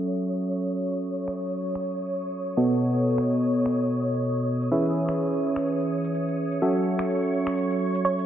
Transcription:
Already playing: F#3 C#4 F#4 A4 C#5 E5 D#6
0.09 shaker
0.33 shaker
0.43 shaker
0.57 shaker
0.80 shaker
0.91 shaker
1.04 shaker
1.28 finger snap, shaker
1.38 shaker
1.52 shaker
1.75 finger snap, shaker
1.86 shaker
1.99 shaker
2.23 shaker
2.34 shaker
2.47 shaker
2.57 B2 B3 F#4 A4 D#5
2.71 shaker
2.81 shaker
2.95 shaker
3.18 finger snap, shaker
3.29 shaker
3.42 shaker
3.66 finger snap, shaker
3.76 shaker
3.90 shaker
4.14 shaker
4.24 shaker
4.37 shaker
4.61 shaker
4.71 E3 C#4 G#4 B4 E5, shaker
4.85 shaker
5.09 finger snap, shaker
5.19 shaker
5.33 shaker
5.56 finger snap, shaker
5.67 shaker
5.80 shaker
6.04 shaker
6.15 shaker
6.28 shaker
6.52 shaker
6.62 F#3 C#4 F#4 A4 C#5 E5 C#6, shaker
6.76 shaker
6.99 finger snap, shaker
7.10 shaker
7.23 shaker
7.47 finger snap, shaker
7.58 shaker
7.71 shaker
7.95 shaker
8.05 C#5, shaker
8.19 shaker

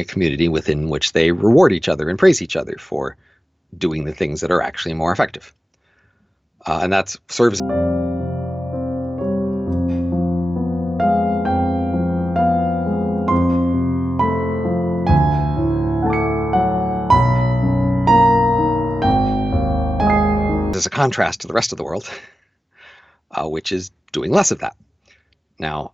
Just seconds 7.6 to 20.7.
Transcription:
Already playing: F2 C3 G3 C4 F5 G5
7.69 F2 D5
8.20 C3
8.73 C4
9.18 G3 C#5
9.66 F2
10.12 F3
10.56 B3
11.00 G#3 F5
11.45 F2 G5
11.94 F3
12.36 B3 F5
12.86 G#3
13.28 F2 C6
13.73 C3
14.19 A3 B5
14.65 F3
15.07 D2 G#5
15.56 A2
16.03 A3 F#5 A5
16.10 D6 C#7
16.53 F#3 F#5
17.10 B1 B5
17.62 F#2
18.07 A#3 A#5
18.58 D#3
19.02 G#1 G5
19.52 D#2
20.00 G#3 D#5 G#5
20.07 D#6 C7
20.49 D#3

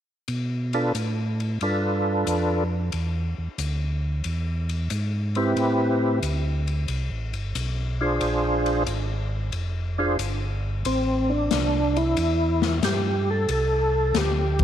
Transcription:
0.28 B2, ride
0.73 D4 F4 A4 B4, ride
0.95 A2, hi-hat pedal, ride
1.40 ride
1.61 G2 D4 F4 A4 B4, ride
2.27 F2, hi-hat pedal, ride
2.92 E2, ride
3.38 E2
3.58 D2, hi-hat pedal, ride
4.24 E2, ride
4.69 ride
4.90 G#2, hi-hat pedal, ride
5.35 C4 E4 G4 B4, ride
5.56 A2, ride
6.22 D2, hi-hat pedal, ride
6.67 ride
6.88 C2, ride
7.10 A1
7.33 G1, ride
7.55 B1, hi-hat pedal, ride
8.01 D4 F4 G#4 C5
8.21 A#1, ride
8.66 ride
8.87 G#1, hi-hat pedal, ride
9.52 F1, ride
9.98 D4 F4 G#4 C5
10.19 G1, hi-hat pedal, ride
10.85 A1 C4, ride
11.30 D4
11.51 C2, snare, hi-hat pedal, ride
11.96 E4, ride
12.17 E2, ride
12.62 snare
12.82 G2 G4, snare, hi-hat pedal, ride
13.31 A4
13.48 C2 A4, ride
14.14 D2 G4, snare, hi-hat pedal, ride
14.59 kick, ride

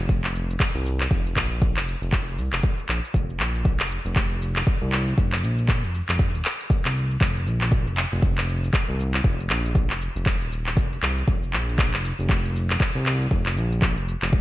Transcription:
0.00 F1
0.09 kick, cabasa
0.24 clap, cabasa
0.35 cabasa
0.50 cabasa
0.60 kick, clap, cabasa
0.75 C2
0.86 cabasa
1.00 clap, cabasa
1.11 F1, kick, cabasa
1.26 cabasa
1.36 A#1, kick, clap, cabasa
1.52 cabasa
1.62 kick, cabasa
1.76 F1, clap, cabasa
1.88 cabasa
2.02 F1, cabasa
2.12 kick, clap, cabasa
2.28 cabasa
2.38 C2, cabasa
2.53 F1, clap, cabasa
2.63 kick, cabasa
2.79 cabasa
2.89 A#1, clap, cabasa
3.04 cabasa
3.14 F1, kick, cabasa
3.30 cabasa
3.39 A#1, clap, cabasa
3.55 cabasa
3.65 kick, cabasa
3.80 F1, clap, cabasa
3.91 cabasa
4.05 F1, cabasa
4.16 kick, clap, cabasa
4.31 cabasa
4.42 cabasa
4.56 clap, cabasa
4.67 kick, cabasa
4.81 C2
4.92 clap, cabasa
5.08 cabasa
5.18 F1, kick, cabasa
5.32 clap, cabasa
5.43 A#1, cabasa
5.58 cabasa
5.68 kick, clap, cabasa
5.83 F1, cabasa
5.95 cabasa
6.09 F1, clap, cabasa
6.19 kick, cabasa
6.34 D#1, cabasa
6.45 clap, cabasa
6.60 cabasa
6.70 kick, cabasa
6.85 C2, clap, cabasa
6.96 cabasa
7.11 cabasa
7.21 F1, kick, clap, cabasa
7.37 cabasa
7.47 A#1, cabasa
7.61 clap, cabasa
7.72 kick, cabasa
7.87 F1, cabasa
7.97 clap, cabasa
8.12 F1, cabasa
8.22 kick, cabasa
8.38 clap, cabasa
8.49 cabasa
8.64 cabasa
8.73 kick, clap, cabasa
8.88 C2
9.00 cabasa
9.14 clap, cabasa
9.24 F1, kick, cabasa
9.40 cabasa
9.50 A#1, clap, cabasa
9.66 cabasa
9.75 kick, cabasa
9.90 F1, clap, cabasa
10.01 cabasa
10.16 F1, cabasa
10.26 kick, clap, cabasa
10.41 D#1, cabasa
10.52 cabasa
10.66 clap, cabasa
10.77 F1, kick, cabasa
10.93 cabasa
11.02 C2, clap, cabasa
11.18 cabasa
11.28 F1, kick, cabasa
11.43 cabasa
11.53 A#1, clap, cabasa
11.69 cabasa
11.78 kick, clap, cabasa
11.93 F1, clap, cabasa
12.05 cabasa
12.19 F1, cabasa
12.29 kick, clap, cabasa
12.45 cabasa
12.56 cabasa
12.70 clap, cabasa
12.80 kick, clap, cabasa
12.95 C2
13.06 clap, cabasa
13.22 cabasa
13.31 F1, kick, cabasa
13.46 clap, cabasa
13.57 A#1, cabasa
13.72 cabasa
13.82 kick, clap, cabasa
13.97 F1, cabasa
14.08 cabasa
14.22 F1, clap, cabasa
14.33 kick, cabasa

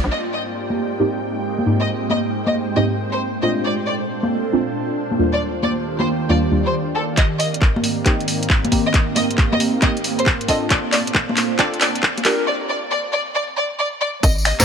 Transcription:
Already playing: F4 D5 G5
0.04 A#1
0.11 G#2 G#3 A#3 C4 D#4 G4 D#5
0.34 D#5
0.45 C5
0.70 high conga
1.00 G#2 A#3 C4 D#4 G4
1.59 high conga
1.66 G#2 A#3 C4 D#4 G4
1.80 D#5
2.10 D#5, high conga
2.47 D#5, high conga
2.76 G#2 A#3 C4 D#4 G4 D#5, high conga
3.13 C5
3.42 A#2 A3 C4 D4 F4 D#5
3.64 A#2 D4 F4 A4 D5
3.87 D5
4.23 high conga
4.53 A#2 A3 C4 D4 F4
5.11 high conga
5.19 D#2 G3 A#3 D4 F4
5.33 D5
5.41 D#3 A#3 D4 G4
5.60 D5, high conga
6.00 C5, high conga
6.22 F5 G5
6.29 D#2 G3 A#3 D4 F4 D5, high conga
6.51 D#2 G3 A#3 D4 F4
6.66 C5
6.95 A4
7.17 G#2 C4 D#4 G4 A#4 D#5, kick, clap, closed hi-hat
7.34 A#3
7.39 D#5, open hi-hat
7.54 closed hi-hat
7.62 kick, clap
7.76 high conga
7.84 open hi-hat
8.05 A#3 C4 D#4 G4, kick, clap, closed hi-hat
8.21 closed hi-hat
8.28 open hi-hat
8.43 closed hi-hat
8.50 kick, clap
8.65 closed hi-hat, high conga
8.72 A#3 C4 D#4 G4, kick, open hi-hat
8.86 D#5
8.94 kick, clap, closed hi-hat
9.16 D#5, open hi-hat, high conga
9.31 closed hi-hat
9.38 kick, clap
9.52 D#5, high conga
9.60 open hi-hat
9.82 A#3 C4 D#4 G4 D#5, kick, clap, closed hi-hat, high conga
9.97 closed hi-hat
10.04 open hi-hat
10.19 C5, closed hi-hat
10.26 kick, clap
10.41 closed hi-hat
10.48 C4 D4 F4 A4 D#5, kick, open hi-hat
10.70 A#2 D4 F4 A4 C5 D5, kick, clap, closed hi-hat
10.92 D5, clap, open hi-hat
11.06 D5, closed hi-hat
11.15 kick, clap
11.29 high conga
11.37 clap, open hi-hat
11.53 A5
11.59 C4 D4 F4 A4 D5, kick, clap, closed hi-hat
11.74 closed hi-hat
11.81 D5, clap, open hi-hat
11.95 closed hi-hat
12.03 kick, clap
12.18 closed hi-hat, high conga
12.25 D4 F4 G4 A#4, kick, clap, open hi-hat
12.47 D5
12.69 D5
12.91 D5
13.13 D5
13.35 D5
13.57 D5
13.79 D5
14.01 D5
14.23 G#1 C4 D#4 G4 A#4 D#5, kick, closed hi-hat, tambourine
14.38 tambourine
14.45 D#5, finger snap, open hi-hat
14.60 G#2, finger snap, snare, closed hi-hat, tambourine

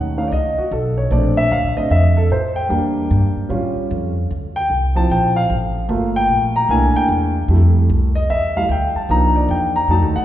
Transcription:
Already playing: D#2 A3 C#4 D#4 F#5
0.17 A3 C#4 D#4 F5
0.28 C#2 D5
0.33 D#5
0.58 F#4, muted upright bass stroke
0.71 B1 A4
0.98 C#5
1.11 A#1 A3 C4 D4 D5
1.37 E5
1.51 D2 F5
1.64 A#1
1.77 A1 A3 C4 D4 D#5
1.90 F2 E5
2.17 A4
2.30 A2 C5
2.56 G5
2.69 E2 G3 A#3 D4
3.11 G2
3.36 muted upright bass stroke
3.49 A2 G3 C#4 F4
3.76 muted upright bass stroke
3.91 F2
4.31 D2
4.56 G5
4.70 C2
4.95 F3 C4 E4 A5
5.10 A#1 G5
5.36 F5
5.50 A1
5.89 G1 A3 A#3 F4
6.16 G5
6.29 A#1
6.56 A#5
6.69 C2 A3 A#3 D4 E4 G#5
6.95 G5, muted upright bass stroke
7.09 E2
7.48 F2 G3 A3 E4
7.90 C2
8.15 D#5
8.30 E2 E5
8.56 G3 A3 E4 F5
8.69 D2 G5
8.95 A5, muted upright bass stroke
9.09 C2 F3 A#3 D4 D#4 A#5
9.36 D5
9.49 E2 G5
9.76 A#5
9.88 F2 F#3 A3 D#4 A5
10.02 D#2
10.16 C2 F#5

